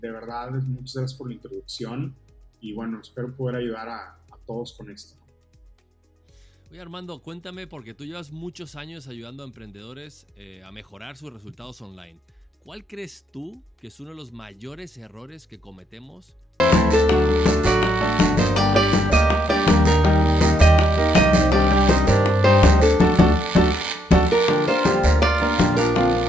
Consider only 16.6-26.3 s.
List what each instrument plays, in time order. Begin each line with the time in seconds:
Already playing: nylon-string guitar A3 C4 E4 C5, muted trumpet E4
16.71 upright bass D2, nylon-string guitar E3 A3 C4 E4, grand piano A3 A4 C5, high bongo, low bongo, high conga, short guiro
16.91 nylon-string guitar A3 C4 E4 A4, muted trumpet D4, high bongo, high conga, short guiro
17.09 nylon-string guitar D3 A3 D4 F#4, grand piano F#3 F#4 F#5, high bongo, high conga, long guiro
17.28 nylon-string guitar A3 D4 F#4, high conga
17.46 nylon-string guitar D3 A3 D4 F#4, grand piano A3 A4 D5, high bongo, high conga, short guiro
17.63 upright bass A1, grand piano F#3 F#4 F#5, muted trumpet F#4, nylon-string guitar D5, high bongo, high conga, short guiro
17.82 muted nylon-string guitar stroke, high bongo, high conga, long guiro
18.00 grand piano A3 A4 D5, nylon-string guitar A3 D4 F#4, high conga
18.19 upright bass G1, nylon-string guitar D3 A3 D4 F#4, high bongo, low bongo, high conga, short guiro
18.37 nylon-string guitar A3 D4 F#4 C5, grand piano A#3 A#4 D5, muted trumpet D#4, high bongo, high conga, short guiro
18.56 nylon-string guitar D3 G3 A#3 D4 G4 D5, muted trumpet G4, high bongo, high conga, long guiro
18.74 grand piano G3 G4 G5, nylon-string guitar A#3 G4 D5, muted trumpet G4, high conga
18.92 nylon-string guitar D3 G3 A#3 D4 G4, high bongo, high conga, short guiro
19.11 upright bass D2, grand piano A#3 A#4 D6, muted trumpet G4, nylon-string guitar D#5, high bongo, high conga, short guiro
19.29 muted nylon-string guitar stroke, high bongo, high conga, long guiro
19.48 grand piano G3 G4 G5, nylon-string guitar A#3 D4 G4 D5, muted trumpet G4, high bongo, high conga
19.67 upright bass D#2, nylon-string guitar D3 G3 A#3 D4 G4, grand piano A#3 A#4 D5, high bongo, low bongo, high conga, short guiro
19.85 nylon-string guitar A#3 D4 G4 A#4, muted trumpet D#4, high bongo, high conga, short guiro
20.03 nylon-string guitar D#3 G3 A#3 D#4 G4, grand piano G3 G4 G5, high bongo, high conga, long guiro
20.22 nylon-string guitar A#3 D#4 G4, high conga
20.41 nylon-string guitar D#3 G3 A#3 D#4 G4, grand piano A#3 A#4 D#5, high bongo, high conga, short guiro
20.59 upright bass D#2, grand piano G3 G4 G5, muted trumpet G4, nylon-string guitar D#5, high bongo, high conga, short guiro
20.78 muted nylon-string guitar stroke, high bongo, high conga, long guiro
20.96 grand piano A#3 A#4 D#5, nylon-string guitar A#3 D#4 G4, high conga
21.15 upright bass C2, nylon-string guitar D#3 G3 A#3 D#4 G4 D#5, muted trumpet G4, high bongo, low bongo, high conga, short guiro
21.33 nylon-string guitar A#3 D#4 G4, grand piano C4 C5 D5, high bongo, high conga, short guiro
21.52 nylon-string guitar C3 D#3 G3 D4 G4 D5, muted trumpet G4, high bongo, high conga, long guiro
21.71 grand piano G3 G4 G5, nylon-string guitar D4 G4, high conga
21.89 nylon-string guitar C3 D#3 G3 D4 G4 C5, muted trumpet D#4, high bongo, high conga, short guiro
22.07 upright bass G2, grand piano C4 C5 D5, muted trumpet D4, nylon-string guitar A#4, high bongo, high conga, short guiro
22.26 muted nylon-string guitar stroke, high bongo, high conga, long guiro
22.44 grand piano G3 G4 G5, nylon-string guitar G3 D4 G4 C5, muted trumpet D#4, high bongo, high conga
22.62 upright bass D2, nylon-string guitar C3 D#3 G3 D4 G4, grand piano C4 C5 D5, high bongo, low bongo, high conga, short guiro
22.81 nylon-string guitar G3 D4 G4 A4, muted trumpet D4, high bongo, high conga, short guiro
22.99 upright bass D2, nylon-string guitar A3 D4 F#4, grand piano F#4 A4 D5, high bongo, high conga, long guiro
23.19 upright bass D2, nylon-string guitar A3 D4 F#4, grand piano F#4 A4 D5, high bongo, high conga, long guiro
23.55 upright bass D2, nylon-string guitar A3 D4 F#4, grand piano F#4 A4 D5, high bongo, high conga, long guiro
24.11 upright bass D2, nylon-string guitar A3 D4 F#4, grand piano F#4 A4 D5, high bongo, high conga, long guiro
24.31 muted trumpet D4, nylon-string guitar A#4
24.48 nylon-string guitar D3 F3 A#3 D4 G4, high bongo, high conga, long guiro
24.67 grand piano A#3 A#4 D5, nylon-string guitar A#3 D4 G4 C5, muted trumpet F4, high conga
24.85 nylon-string guitar D3 F3 A#3 D4 G4, grand piano G3 G4 G5, high bongo, high conga, short guiro
25.03 upright bass D2, grand piano A#3 A#4 D5, high bongo, high conga, short guiro
25.22 muted trumpet F4, nylon-string guitar D5, muted nylon-string guitar stroke, high bongo, high conga, long guiro
25.40 grand piano A#3 A#4 D5, nylon-string guitar A#3 D4 G4, high bongo, high conga
25.58 upright bass A#1, nylon-string guitar D3 F3 A#3 D4 G4, high bongo, low bongo, high conga, short guiro
25.77 grand piano F3 F4 F5, nylon-string guitar A#3 D4 G4 A#4, muted trumpet D4, high bongo, high conga, short guiro
25.95 nylon-string guitar D3 A#3 C4 F4, grand piano F3 F4 F5, high bongo, high conga, long guiro
26.14 nylon-string guitar C4 F4, high conga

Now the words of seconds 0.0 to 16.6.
De verdad, muchas gracias por la introducción y bueno, espero poder ayudar a, a todos con esto. Oye Armando, cuéntame, porque tú llevas muchos años ayudando a emprendedores eh, a mejorar sus resultados online. ¿Cuál crees tú que es uno de los mayores errores que cometemos